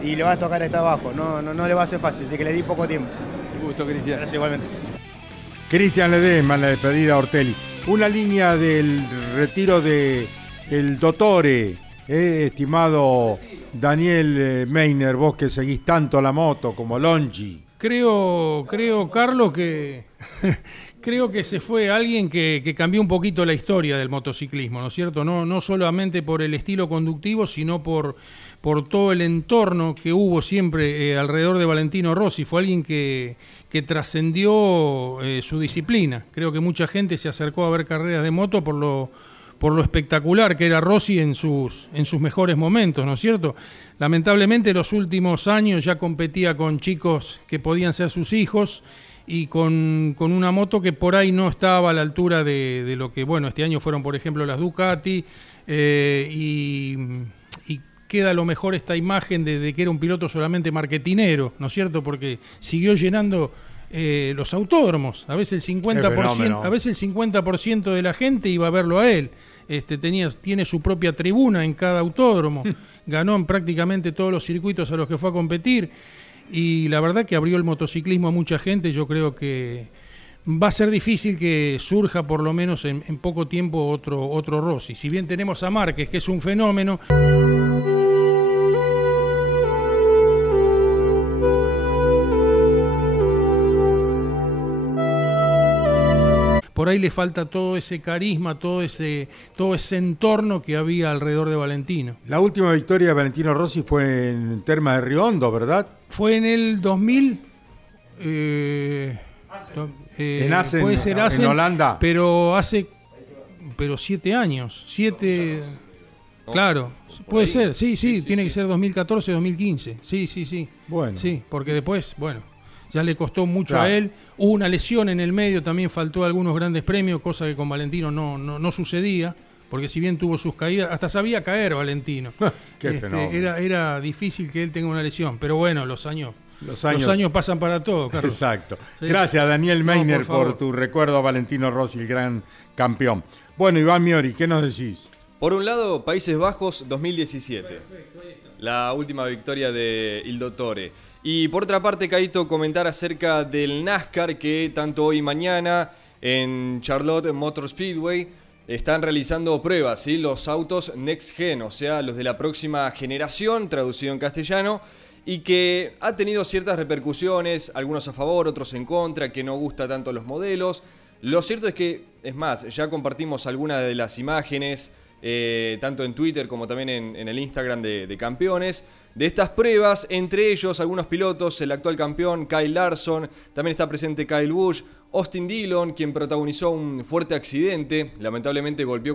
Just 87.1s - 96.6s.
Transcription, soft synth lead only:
87.84 88.75 G4 medium
88.73 89.65 B4 loud
89.63 90.53 A4 medium
90.51 91.19 G4 medium
91.41 92.33 B4 loud
92.31 93.22 A4 medium
93.20 94.52 G4 medium
94.96 95.86 E5 loud
95.85 96.61 D5 medium

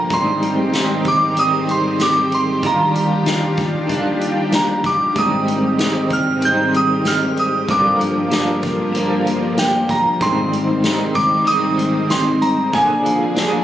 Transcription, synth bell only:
0.00 0.12 A#5 medium
0.14 1.09 C6 medium
1.08 1.36 D6 medium
1.39 1.71 D#6 loud
1.71 2.02 C6 medium
2.02 2.31 D6 medium
2.35 2.65 C6 medium
2.66 3.55 A#5 medium
4.55 4.86 A#5 medium
4.86 5.18 D6 medium
5.18 6.15 D#6 medium
6.13 6.44 F6 medium
6.45 6.76 G6 loud
6.77 7.08 D#6 medium
7.08 7.39 F6 medium
7.40 7.71 D#6 medium
7.71 8.60 D6 medium
9.59 9.91 G5 medium
9.91 10.22 A#5 medium
10.22 11.19 C6 loud
11.15 11.48 D6 medium
11.47 12.12 D#6 loud
12.11 12.43 C6 medium
12.42 12.74 A#5 medium
12.75 13.63 G#5 medium

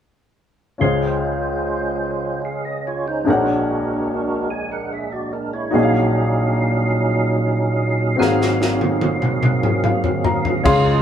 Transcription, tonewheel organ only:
0.81 3.23 G#3 soft
0.81 3.24 C#4 soft
0.81 2.42 F4 soft
0.81 2.42 C5 medium
2.45 2.65 G#4 soft
2.45 2.65 F5 soft
2.65 2.85 D#5 soft
2.87 3.06 F4 soft
2.87 3.06 C#5 soft
3.08 3.46 D#4 soft
3.08 3.46 C5 soft
3.28 5.70 G#3 medium
3.28 4.49 D4 soft
3.28 4.48 F#4 soft
3.28 4.49 A#4 medium
4.50 4.70 G#5 soft
4.72 4.91 A#4 soft
4.72 4.91 F#5 soft
4.93 5.12 G#4 soft
4.93 5.12 E5 soft
5.12 5.32 F#4 soft
5.12 5.32 D5 soft
5.33 5.53 D4 soft
5.33 5.52 A#4 soft
5.53 5.92 E4 soft
5.53 5.92 C#5 soft
5.74 8.16 A#2 medium
5.74 8.16 F#3 soft
5.74 8.16 C#4 soft
5.74 8.16 D#4 medium
5.74 8.16 G#4 medium
5.74 8.16 F5 soft
8.19 10.62 F#3 medium
8.19 10.62 A#3 soft
8.19 8.26 B3 soft
8.19 10.62 G#4 medium
8.19 10.62 F5 soft
8.26 10.65 C4 soft
10.65 11.01 C#3 soft
10.65 11.01 G#3 medium
10.65 11.01 F4 soft
10.65 11.01 G#4 medium

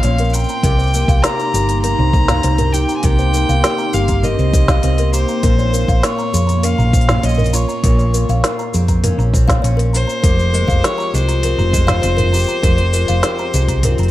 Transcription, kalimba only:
0.04 0.18 C#5 loud
0.20 0.28 A#4 loud
0.35 0.48 A#5 medium
0.50 0.58 A#5 medium
0.64 0.78 A#4 medium
0.78 0.93 C5 medium
0.95 1.03 A#4 medium
1.09 1.23 F5 loud
1.25 1.39 A#4 medium
1.40 1.54 A#5 loud
1.55 1.63 G4 medium
1.70 1.78 A#5 medium
1.84 1.98 A#4 medium
2.00 2.13 C5 medium
2.14 2.28 C5 medium
2.29 2.44 F5 loud
2.44 2.58 C5 loud
2.58 2.67 A#4 loud
2.74 2.88 A#5 medium
2.89 2.98 A#5 medium
3.05 3.19 A#4 medium
3.19 3.33 C5 medium
3.34 3.43 A#4 medium
3.49 3.63 F5 loud
3.64 3.78 A#4 medium
3.78 3.93 A#5 loud
3.94 4.03 G4 medium
4.09 4.18 A#5 medium
4.24 4.38 A#4 medium
4.40 4.53 C5 medium
4.54 4.69 C5 medium
4.69 4.83 F5 loud
4.84 4.98 C5 loud
4.99 5.08 A#4 loud
5.13 5.27 A#5 medium
5.29 5.37 A#5 medium
5.44 5.58 A#4 medium
5.59 5.73 C#5 medium
5.73 5.82 A#4 medium
5.89 6.03 F5 loud
6.04 6.18 A#4 medium
6.19 6.33 A#5 loud
6.33 6.42 G#4 medium
6.47 6.57 A#5 medium
6.63 6.78 A#4 medium
6.78 6.87 A#5 medium
6.94 7.09 C5 medium
7.09 7.24 F5 loud
7.23 7.38 C#5 medium
7.38 7.47 A#4 loud
7.53 7.67 A#5 medium
7.69 7.77 A#5 medium
7.85 7.99 A#4 medium
7.99 8.13 C#5 medium
8.14 8.23 A#4 medium
8.30 8.44 F5 loud
8.44 8.58 A#4 medium
8.59 8.73 A#5 loud
8.74 8.83 G#4 medium
8.89 8.97 A#5 medium
9.04 9.18 A#4 medium
9.19 9.28 A#5 medium
9.33 9.48 C5 medium
9.48 9.63 F5 loud
9.62 9.77 C#5 loud
9.77 9.87 A#4 loud
9.93 10.06 A#5 medium
10.07 10.17 A#5 medium
10.23 10.38 A#4 medium
10.39 10.53 C5 medium
10.54 10.62 A#4 medium
10.68 10.83 F5 loud
10.84 10.98 A#4 medium
10.98 11.13 A#5 loud
11.14 11.23 G#4 medium
11.28 11.37 A#5 medium
11.44 11.59 A#4 medium
11.59 11.67 A#5 medium
11.72 11.87 C5 medium
11.87 12.02 F5 loud
12.02 12.17 C5 loud
12.17 12.27 A#4 loud
12.33 12.47 A#5 medium
12.48 12.57 A#5 medium
12.62 12.78 A#4 medium
12.77 12.93 C5 medium
12.93 13.02 A#4 medium
13.08 13.23 F5 loud
13.24 13.38 A#4 medium
13.39 13.53 A#5 loud
13.55 13.63 G#4 medium
13.69 13.77 A#5 medium
13.84 13.99 A#4 medium
14.00 14.08 A#5 medium

